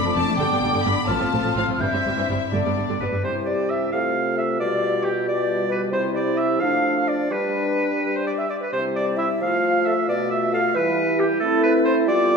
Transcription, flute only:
0.00 1.09 D6 medium
1.07 1.82 F6 soft
1.81 2.29 G6 soft
2.54 3.04 D5 soft
3.03 3.26 B4 soft
3.25 3.48 C5 soft
3.47 3.72 D5 soft
3.71 3.93 E5 soft
3.94 4.37 F5 soft
4.37 4.43 E5 medium
4.61 5.04 D5 medium
5.04 5.10 G4 soft
5.26 5.68 D5 medium
5.69 5.75 B4 medium
5.91 6.13 C5 medium
6.14 6.20 D5 medium
6.36 6.59 E5 medium
6.60 7.09 F5 medium
7.08 7.32 D5 soft
7.31 7.91 B4 medium
8.15 8.25 C5 soft
8.26 8.40 D5 soft
8.38 8.51 E5 soft
8.50 8.62 D5 soft
8.61 8.71 B4 soft
8.72 8.78 C5 soft
8.95 9.18 D5 medium
9.17 9.43 E5 soft
9.41 9.88 F5 medium
9.87 10.07 E5 medium
10.08 10.14 D5 medium
10.30 10.54 E5 medium
10.53 10.76 F5 medium
10.74 11.18 B4 medium
11.18 11.24 G4 medium
11.41 11.63 A4 medium
11.63 11.85 B4 medium
11.86 11.92 C5 medium
12.07 12.37 D5 medium

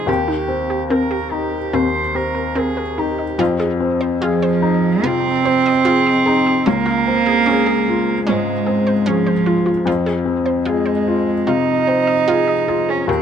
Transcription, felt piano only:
0.00 0.11 C3 medium
0.00 0.11 C4 soft
0.00 0.10 D#4 soft
0.00 0.10 G#4 soft
0.00 0.11 C6 medium
0.06 1.69 D#2 medium
0.06 2.52 G5 soft
0.48 1.15 C4 soft
0.90 1.57 A#4 soft
1.32 1.98 D#4 soft
1.73 3.35 D#2 soft
2.15 2.81 C4 soft
2.56 3.23 A#4 soft
2.99 3.40 D#4 soft
3.39 4.99 F2 medium
3.80 4.46 C4 soft
4.21 4.87 G#4 medium
4.62 5.28 D#4 medium
5.03 5.68 C3 medium
5.45 6.09 C4 soft
5.85 6.49 G#4 soft
6.27 6.67 D#4 medium
6.67 8.23 C#2 medium
7.07 7.71 C4 soft
7.48 8.12 G#4 medium
7.89 8.52 F4 medium
8.29 8.92 G#2 soft
8.67 9.31 C4 soft
9.07 9.71 G#4 soft
9.46 9.86 F4 soft
9.85 11.43 F2 medium
10.25 10.90 C4 soft
10.66 11.31 G#4 medium
11.07 11.72 F4 soft
11.47 12.12 C3 soft
11.88 12.52 C4 soft
12.28 12.92 G#4 soft
12.68 13.08 F4 soft
13.07 13.21 D#2 medium

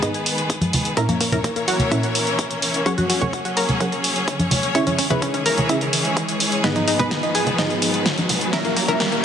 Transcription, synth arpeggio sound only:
0.00 0.88 G#4 medium
0.97 1.05 A#4 medium
1.09 1.17 A#3 medium
1.21 1.29 A#3 medium
1.33 1.40 A#4 medium
1.44 1.52 A#3 medium
1.56 1.64 A#3 medium
1.68 2.77 F#4 medium
2.86 2.94 C#5 medium
2.98 3.06 F#4 medium
3.10 3.18 F#4 medium
3.21 3.29 C#5 medium
3.33 3.41 F#4 medium
3.45 3.53 F#4 medium
3.57 4.66 A#4 loud
4.75 4.83 C#5 medium
4.87 4.95 C#4 medium
4.99 5.07 C#4 medium
5.10 5.18 B4 medium
5.22 5.30 C#4 medium
5.34 5.42 C#4 medium
5.46 6.55 A#4 medium
6.64 6.72 B4 medium
6.76 6.84 D#4 medium
6.88 6.96 D#4 medium
6.99 7.07 B4 medium
7.11 7.19 D#4 medium
7.23 7.31 D#4 medium
7.35 8.44 G#4 medium
8.53 8.61 A#4 medium
8.65 8.73 A#3 medium
8.77 8.85 A#3 medium
8.88 8.96 A#4 medium
9.00 9.08 A#3 medium
9.12 9.20 A#3 medium

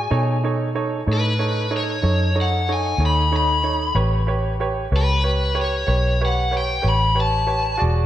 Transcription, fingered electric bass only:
0.11 1.05 B2 medium
1.07 2.01 A2 medium
2.03 2.97 F#2 medium
2.98 3.92 D#2 medium
3.95 4.89 A1 medium
4.92 5.85 C#2 loud
5.88 6.81 B1 medium
6.84 7.78 A1 medium
7.82 8.05 E1 medium

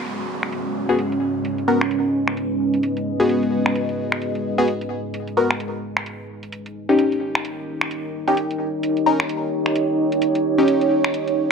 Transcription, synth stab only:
0.00 0.86 B3 medium
0.00 0.86 F#4 medium
0.00 0.86 G#4 medium
0.89 0.97 B3 medium
0.89 0.97 F#4 medium
0.89 0.97 G#4 medium
1.68 1.80 B3 medium
1.68 1.80 F#4 medium
1.68 1.80 A#4 medium
3.20 4.55 B3 medium
3.20 4.55 F#4 medium
3.20 4.55 G#4 medium
4.58 4.67 B3 medium
4.58 4.67 F#4 medium
4.58 4.67 G#4 medium
5.37 5.49 B3 medium
5.37 5.49 F#4 medium
5.37 5.49 A#4 medium
6.89 8.24 C#4 medium
6.89 8.24 D#4 medium
6.89 8.24 G4 medium
8.28 8.36 C#4 medium
8.28 8.36 D#4 medium
8.28 8.36 G4 loud
9.06 9.18 C#4 medium
9.06 9.18 D#4 medium
9.06 9.18 A#4 medium
10.58 11.51 C#4 medium
10.58 11.51 D#4 medium
10.58 11.51 G4 medium

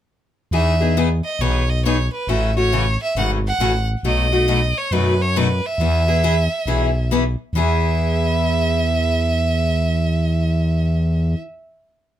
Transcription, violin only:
0.53 0.93 E5 medium
1.24 1.43 D#5 medium
1.41 1.71 C#5 medium
1.69 1.84 D#5 medium
1.85 2.11 C#5 medium
2.13 2.30 B4 medium
2.29 2.56 E5 medium
2.57 2.97 C#5 medium
3.03 3.16 E5 medium
3.18 3.30 F#5 medium
3.47 3.86 F#5 medium
4.07 4.79 D#5 medium
4.77 4.95 C#5 medium
4.93 5.23 B4 medium
5.21 5.38 C#5 medium
5.37 5.67 B4 medium
5.65 7.11 E5 medium
7.56 11.38 E5 medium

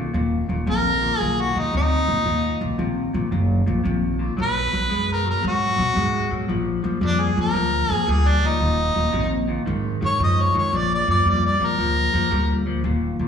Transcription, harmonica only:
0.70 1.18 A#4 loud
1.18 1.43 G#4 loud
1.41 1.60 F#4 medium
1.59 1.74 D#4 medium
1.77 2.78 D#4 loud
4.42 5.08 B4 loud
5.13 5.27 A#4 medium
5.30 5.45 A#4 medium
5.48 6.48 F#4 loud
7.06 7.23 D4 loud
7.22 7.38 G#4 medium
7.41 7.94 A#4 medium
7.94 8.11 G#4 medium
8.11 8.30 G#4 medium
8.29 8.49 D4 loud
8.47 9.48 D#4 loud
10.06 10.21 C#5 loud
10.24 10.43 D#5 loud
10.41 10.56 C#5 medium
10.58 10.78 C#5 medium
10.77 10.92 D5 medium
10.94 11.09 D5 loud
11.11 11.26 D5 loud
11.30 11.45 D5 medium
11.46 11.67 D5 medium
11.65 12.66 A#4 loud

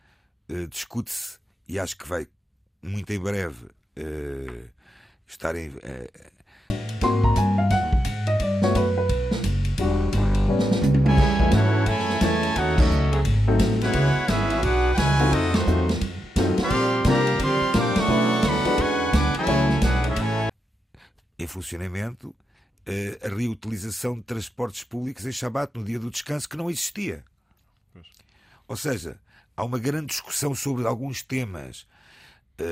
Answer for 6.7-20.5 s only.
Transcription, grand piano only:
6.70 6.98 E3 medium
6.70 6.99 F#5 medium
7.02 7.56 A#3 medium
7.02 7.56 C4 soft
7.02 7.57 F#4 medium
7.02 7.24 C6 loud
7.24 7.36 A#5 medium
7.37 7.59 G#5 medium
7.58 7.71 F5 medium
7.71 8.24 F#5 medium
8.27 8.40 D#5 medium
8.42 8.63 D5 medium
8.63 8.83 A3 medium
8.63 8.83 B3 soft
8.63 8.84 F#4 medium
8.63 8.75 C#5 medium
8.76 8.96 B4 medium
8.98 9.30 B4 medium
9.79 10.45 G3 medium
9.79 10.46 D4 medium
9.79 10.46 F#4 medium
10.48 11.14 G3 medium
10.48 11.14 B3 medium
10.48 11.15 C#4 medium
11.40 11.51 E3 medium
11.40 11.51 G#3 medium
11.40 11.51 A3 medium
11.40 11.51 C#4 medium
11.40 11.51 G#4 medium
12.22 12.41 E3 medium
12.22 12.41 G#3 medium
12.22 12.41 A3 medium
12.22 12.42 C#4 medium
12.22 12.42 E4 medium
12.79 13.23 F#3 medium
12.79 13.23 A3 medium
12.79 13.23 C#4 medium
12.79 13.23 D#4 medium
12.79 13.23 A4 medium
13.47 13.92 F#3 medium
13.47 13.92 A3 medium
13.47 13.92 C4 medium
13.47 13.92 D#4 medium
13.47 13.92 A4 medium
15.20 15.64 C4 medium
15.20 15.65 D#4 medium
15.20 15.64 F4 medium
15.20 15.64 F#4 medium
15.20 15.65 A4 medium
15.67 15.87 F#3 medium
15.67 15.87 C4 medium
15.67 15.87 D#4 medium
15.67 15.87 F4 medium
15.67 15.87 A4 medium
16.38 16.57 F#3 medium
16.38 16.57 C4 medium
16.38 16.57 D#4 medium
16.38 16.57 F4 medium
16.38 16.57 A4 medium
17.06 17.25 G3 medium
17.06 17.26 C4 medium
17.06 17.25 D4 medium
17.06 17.26 F4 medium
17.06 17.26 A#4 medium
17.74 17.94 G3 medium
17.74 17.94 C4 medium
17.74 17.94 D4 medium
17.74 17.94 F4 medium
17.74 17.94 A#4 medium
18.09 18.29 A3 medium
18.09 18.28 C#4 medium
18.09 18.28 D4 medium
18.09 18.28 E4 medium
18.09 18.29 B4 medium
18.65 19.10 G#3 medium
18.65 19.10 D4 medium
18.65 19.10 E4 medium
18.65 19.10 F#4 medium
18.65 19.10 B4 medium
19.48 19.67 A3 medium
19.48 19.68 C#4 medium
19.48 19.67 E4 medium
19.48 19.67 G#4 medium
19.48 19.67 C#5 medium

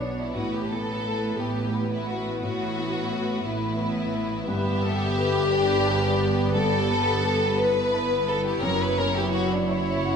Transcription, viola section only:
0.00 0.35 B3 soft
0.00 0.35 D4 soft
0.36 0.70 B3 soft
0.36 0.70 E4 soft
0.71 1.72 B3 soft
0.71 1.72 E4 soft
1.75 2.75 B3 soft
1.75 2.75 E4 soft
2.77 3.78 B3 soft
2.77 3.78 E4 soft
3.79 4.46 B3 soft
3.79 4.47 E4 medium
4.47 5.47 B3 medium
4.47 4.80 B4 medium
4.83 5.17 A4 medium
5.18 5.51 B4 medium
5.52 5.86 D4 medium
5.52 6.53 B4 medium
5.87 6.21 C#3 medium
6.22 7.57 B3 medium
6.56 7.60 G4 medium
7.59 9.65 B3 medium
7.59 10.15 E4 medium
9.69 10.15 C#5 medium

